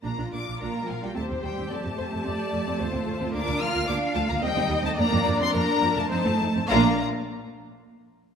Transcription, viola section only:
\new Staff \with { instrumentName = "Viola section" } { \time 3/4 \key bes \major \tempo 4 = 108 << { f'2 g'4~ | g'2 f'4~ | f'2 ees'4 | d'2 ees'8 r8 |
d'8 r2 r8 | } \\ { d'16 d'16 bes16 d'16 d'16 r16 bes16 d'16 c'16 c'16 g16 c'16 | c'16 c'16 a16 c'16 c'16 r16 a16 c'16 c'16 c'16 a16 c'16 | bes16 bes16 f16 bes16 bes16 r16 f16 bes16 c'16 c'16 g16 c'16 | bes16 bes16 f16 bes16 bes16 r16 f16 bes16 c'16 c'16 a16 c'16 |
bes8 r2 r8 | } >> }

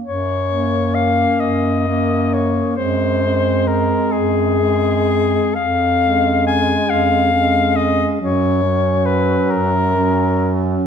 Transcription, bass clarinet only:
\new Staff \with { instrumentName = "Bass clarinet" } { \clef bass \time 6/8 \key fis \major \tempo 4. = 44 fis,4. fis,4. | fis,4. fis,4. | eis,4. eis,4. | fis,4. fis,4. | }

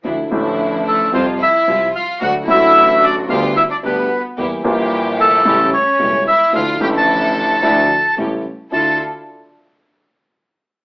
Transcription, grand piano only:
\new Staff \with { instrumentName = "Grand piano" } { \clef bass \time 4/4 \key d \minor \tempo 4 = 111 <d, d f a e'>8 <a,, a, d f a e'>4. <f, c f g f'>8 r8 <c, c f g f'>8 r8 | <d, d fis a fis'>8 <a,, a, d fis a fis'>4. <d, d g b g'>8 r8 <d, d g b g'>8 r8 | <e, e g bes g'>8 <bes,, bes, e g bes g'>4. <a,, a, cis g a e'>8 r8 <e,, e, cis g a e'>8 r8 | <d, d f a e'>8 <a,, a, d f a e'>4. <d, d f a e'>8 r8 <a,, a, cis g a e'>8 r8 |
<d, d' e' f'>8 r2. r8 | }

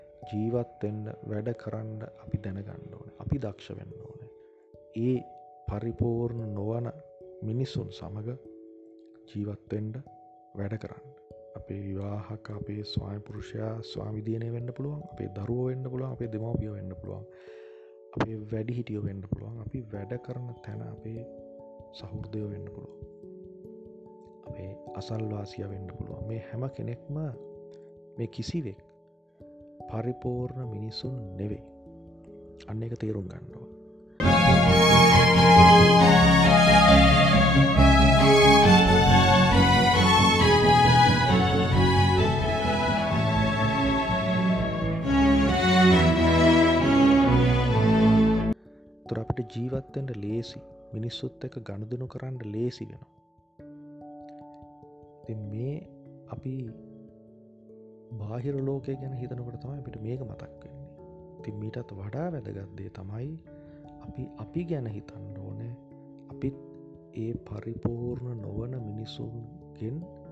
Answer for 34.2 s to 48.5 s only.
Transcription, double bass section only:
\new Staff \with { instrumentName = "Double bass section" } { \clef bass \time 4/4 \key des \major \tempo 4 = 135 f,,8 f,,8 f,,8 f,,8 f,,8 f,,8 f,,8 f,,8 | des,8 des,8 des,8 des,8 des,8 des,8 des,8 des,8 | \key a \major cis,8 cis,8 cis,8 cis,8 fis,,8 fis,,8 fis,,8 fis,,8 | fis,,8 fis,,8 fis,,8 fis,,8 e,,8 e,,8 e,,8 e,,8 |
fis,,8 fis,,8 fis,,8 fis,,8 e,,8 e,,8 e,,8 e,,8 | a,,8 a,,8 a,,8 a,,8 a,,8 a,,8 a,,8 a,,8 | cis,4 fis,4 e,8 e,4. | cis,4 b,,4 a,,4. r8 | }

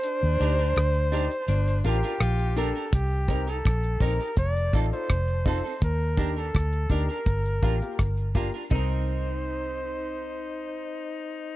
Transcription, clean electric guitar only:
\new Staff \with { instrumentName = "Clean electric guitar" } { \time 4/4 \key c \dorian \tempo 4 = 83 r8 <d' g' bes'>16 <d' g' bes'>16 r8 <d' g' bes'>16 r8. <d' f' bes'>16 <d' f' bes'>16 r8 <d' g' bes'>16 <d' g' bes'>16 | r8 <ees' g' bes'>16 <ees' g' bes'>16 r8 <ees' g' bes'>16 <ees' g' bes'>16 r8 <c' ees' a'>16 r8. <c' ees' a'>16 <c' ees' a'>16 | r8 <d' g' bes'>16 <d' g' bes'>16 r8 <d' g' bes'>16 <d' g' bes'>16 r8 <d' f' bes'>16 r8. <d' f' bes'>16 <d' f' bes'>16 | <c' ees' bes'>1 | }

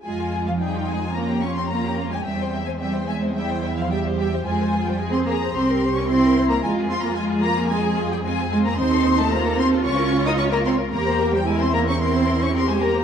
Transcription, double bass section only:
\new Staff \with { instrumentName = "Double bass section" } { \clef bass \time 4/4 \key f \minor \tempo 4 = 110 f,1 | e,1 | f,2 c,2 | f,1 |
ees,2 des,2 | e,1 | }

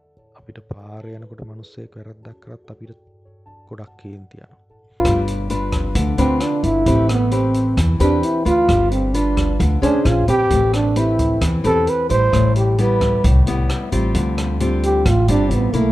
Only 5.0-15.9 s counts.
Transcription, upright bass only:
\new Staff \with { instrumentName = "Upright bass" } { \clef bass \time 4/4 \key a \minor \tempo 4 = 132 g,,2 d,8 d,8 r8 g,,8 | a,,2 e,8 e,8 r8 d,8 | g,,2 d,8 d,16 r16 bes,,8 bes,,8 | a,,2 e,8 e,8 r8 a,,8 |
a,,2 c,8 c,8 r8 a,,8 | d,2 a,,8 g,,8 a,,8 b,,8 | }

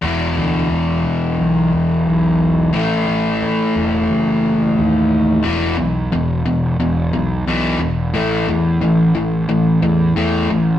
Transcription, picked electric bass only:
\new Staff \with { instrumentName = "Picked electric bass" } { \clef bass \time 4/4 \key a \major \tempo 4 = 89 e,,8 d,8 e,,8 e,,8 b,,8 e,,8 b,,4 | a,,8 a,,8 a,8 e,,8 fis,,4 dis,4 | e,,8 b,,8 e,,8 e,,8 e,,8 b,,8 b,,8 e,,8 | a,,8 e,8 a,,8 a,,8 a,,8 e,8 e,8 a,,8 | }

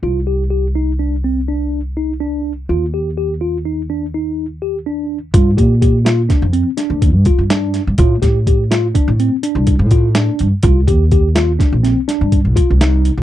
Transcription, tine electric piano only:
\new Staff \with { instrumentName = "Tine electric piano" } { \time 11/8 \key g \minor \tempo 4 = 124 f'8 g'8 g'8 ees'8 d'8 c'8 d'4 ees'8 d'4 | f'8 g'8 g'8 f'8 ees'8 d'8 ees'4 g'8 d'4 | f'8 g'8 g'8 f'8 d'8 c'8 d'4 f'8 d'4 | f'8 g'8 g'8 f'8 d'8 c'8 d'4 f'8 d'4 |
f'8 g'8 g'8 f'8 d'8 c'8 d'4 f'8 ees'4 | }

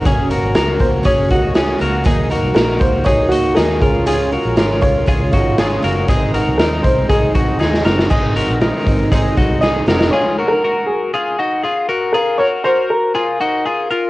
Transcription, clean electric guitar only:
\new Staff \with { instrumentName = "Clean electric guitar" } { \time 4/4 \key ges \lydian \tempo 4 = 119 <des' aes'>8 <ges' bes'>8 <ges' bes'>4 <des' aes'>8 <ees' ges'>8 <des' aes'>8 <ges' bes'>8 | <ees' aes'>8 <ges' bes'>8 <ges' bes'>4 <ees' aes'>8 <ees' ges'>8 <ees' aes'>8 <f' bes'>8 | <f' aes'>8 <ges' bes'>8 <f' bes'>4 <f' aes'>8 <ees' ges'>8 <f' aes'>8 <ges' bes'>8 | <ees' aes'>8 <ges' bes'>8 <ees' bes'>4 <ees' aes'>8 <ees' ges'>8 <ees' aes'>8 <ges' bes'>8 |
<ees' aes'>8 <ges' bes'>8 <ees' bes'>4 <ees' aes'>8 <ees' ges'>8 <ees' aes'>8 <ges' bes'>8 | <f' aes'>8 <ges' bes'>8 <ges' bes'>4 <f' aes'>8 <ees' ges'>8 <f' aes'>8 <ges' bes'>8 | <f' aes'>8 <ges' bes'>8 <ges' bes'>4 <f' aes'>8 <ees' ges'>8 <f' aes'>8 <f' bes'>8 | }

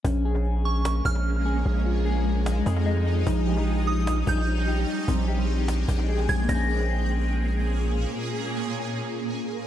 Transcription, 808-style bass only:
\new Staff \with { instrumentName = "808-style bass" } { \clef bass \time 4/4 \key bes \dorian \tempo 4 = 149 bes,,2~ bes,,8 bes,,4. | bes,,2~ bes,,8 f,4. | bes,,2~ bes,,8 bes,,4. | r8 bes,,2 bes,,4 bes,,8 |
bes,,1 | r1 | }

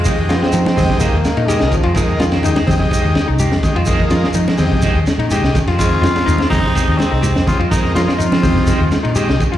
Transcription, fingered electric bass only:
\new Staff \with { instrumentName = "Fingered electric bass" } { \clef bass \time 4/4 \key f \minor \tempo 4 = 125 f,8 f16 r16 f8 f,8. ees,16 r16 bes,8 c,16 r16 f,16~ | f,8 f,8 ees,16 r16 f,8 r16 ees,16 r16 c,8 f,16 r16 f,16~ | f,8 f16 r16 f8 f,8. ees,16 r16 bes,8 c,16 r16 f,16~ | f,8 f,8 ees,16 r16 f,8 r16 ees,16 r16 c,8 f,16 r16 f,16~ |
f,8 f16 r16 f8 f,8. ees,16 r16 bes,8 c,16 r16 f,16 | }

